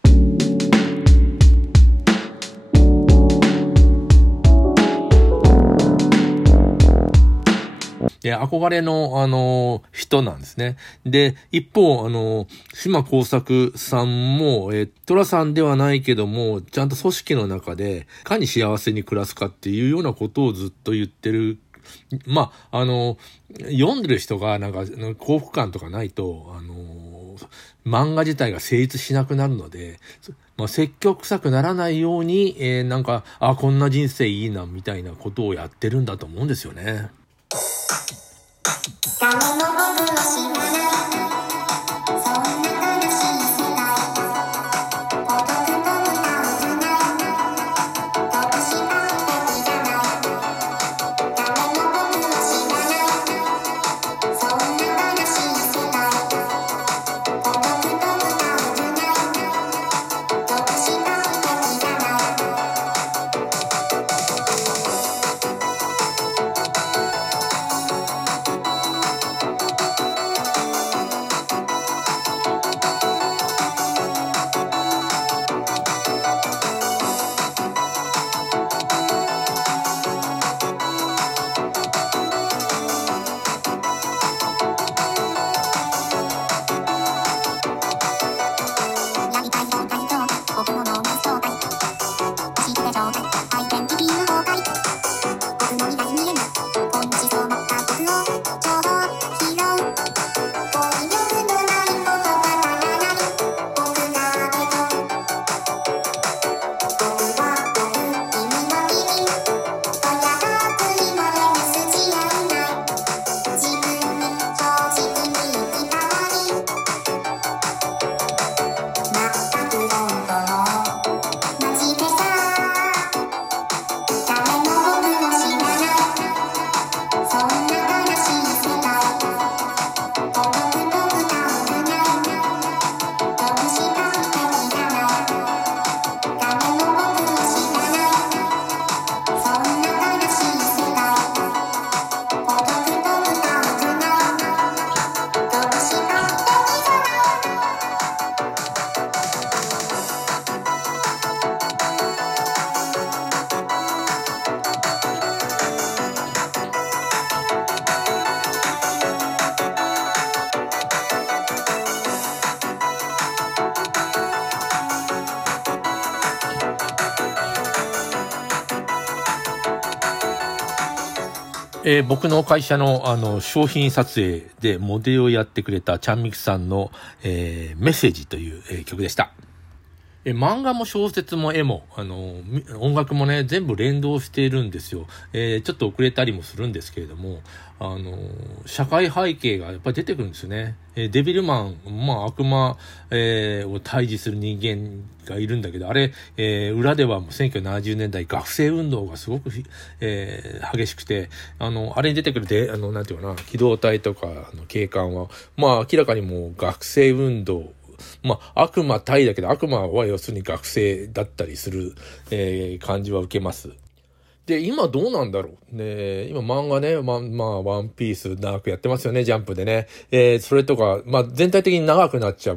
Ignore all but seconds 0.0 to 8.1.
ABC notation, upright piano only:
X:1
M:4/4
L:1/16
Q:"Swing 16ths" 1/4=89
K:Dlyd
V:1 name="Upright piano"
z16 | z8 z2 [CE] [DF] [EG]2 [FA] [GB]- | [GB] z12 z3 |]
V:2 name="Upright piano" clef=bass
[D,F,A,C]2 [D,F,A,C]8 z6 | [D,F,A,D]2 [D,F,A,C]8 z6 | [D,F,A,B,]2 [D,F,A,B,]8 z6 |]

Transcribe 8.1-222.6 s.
え憧れの、あの、人なんですね。で、一方、あの、島工作さんも、えトラさんではないけども、ちゃんと組織の中で、いかに幸せに暮らすかっていうようなことをずっと言ってるまあ、あの、読んでる人がなんか幸福感とかないと、あの、漫画自体が成立しなくなるので、まあ、積極臭くならないように、えー、なんか、あ、こんな人生いいな、みたいなことをやってるんだと思うんですよね。ダメの部分えー、僕の会社のあの商品撮影でモデルをやってくれたちゃんみくさんの、えー、メッセージという、えー、曲でした。え、漫画も小説も絵も、あの、音楽もね、全部連動しているんですよ。えー、ちょっと遅れたりもするんですけれども、あの、社会背景がやっぱり出てくるんですよね。えー、デビルマン、まあ悪魔、えー、を退治する人間がいるんだけど、あれ、えー、裏ではもう1970年代学生運動がすごく、えー、激しくて、あの、あれに出てくるで、あの、なんていうかな、機動隊とかの警官は、まあ明らかにもう学生運動、まあ、悪魔対だけど、悪魔は要するに学生だったりする、えー、感じは受けます。で、今どうなんだろう？ね今漫画ね、ま、まあ、ワンピース長くやってますよね、ジャンプでね。えー、それとか、まあ、全体的に長くなっちゃう。